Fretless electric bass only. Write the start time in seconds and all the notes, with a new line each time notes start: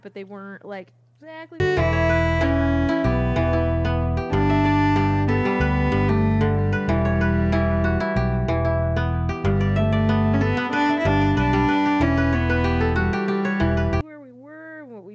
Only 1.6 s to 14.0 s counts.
1.77 E1
3.04 B1
3.36 E1
4.32 G1
5.60 D2
5.92 G1
6.88 E1
8.16 B1
8.48 E1
9.44 G1
11.05 G1
11.37 B1
12.00 E1
13.61 E1
13.92 E1